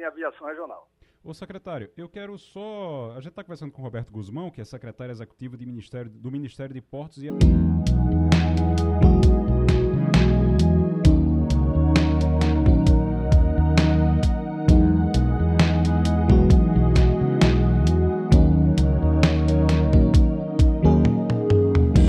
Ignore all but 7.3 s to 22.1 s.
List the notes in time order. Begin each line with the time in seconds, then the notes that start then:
Already playing: D#3 F#3 A#3 C#4 D#4 G#4
7.40 E2 E3 F#3 G#3 B3 D#4 G#4 D#5 F#5, kick, closed hi-hat
7.86 B1, closed hi-hat
8.12 E2
8.32 snare, closed hi-hat
8.57 closed hi-hat
8.78 closed hi-hat
9.01 E1 E3 F#3 G#3 B3 F#4, kick
9.23 G#5, kick, closed hi-hat
9.48 B1
9.68 kick, snare, closed hi-hat
9.93 C#3
10.14 B1, snare, closed hi-hat
10.59 E2, closed hi-hat
11.04 D#2 D#3 F#3 A#3 C#4 D#4 A#4 C#5 F#5, kick, closed hi-hat
11.50 C#2, closed hi-hat
11.75 D#2
11.96 snare, closed hi-hat
12.21 closed hi-hat
12.41 snare, closed hi-hat
12.65 A#1 D#3 F#3 A#3 C#4 D#4, kick
12.87 D#5, kick, closed hi-hat
13.32 D#2, kick, closed hi-hat
13.58 D#2
13.78 snare, closed hi-hat
14.23 kick, closed hi-hat
14.68 E2 E3 F#3 G#3 B3 D#4 G#4 D#5, kick, closed hi-hat
15.14 B1, closed hi-hat
15.39 E2
15.59 snare, closed hi-hat
15.85 closed hi-hat
16.05 closed hi-hat
16.28 E1 E3 F#3 G#3 B3 F#4, kick
16.50 kick, closed hi-hat
16.76 B1
16.96 kick, snare, closed hi-hat
17.21 C#3
17.41 B1, snare, closed hi-hat
17.87 E2, closed hi-hat
18.31 D#2 D#3 F#3 A#3 C#4 D#4 A#4 C#5, kick, closed hi-hat
18.77 C#2, closed hi-hat
19.02 D#2
19.23 snare, closed hi-hat
19.48 closed hi-hat
19.69 snare, closed hi-hat
19.93 A#1 D#3 F#3 A#3 C#4 D#4, kick
20.14 D#5, kick, closed hi-hat
20.59 kick, closed hi-hat
20.82 D#2 D#3 F#3 A#3 C#4 G#4
21.05 high tom
21.30 high tom
21.50 mid tom
21.75 mid tom
21.94 E2 E3 F#3 G#3 B3 D#4, kick, closed hi-hat, crash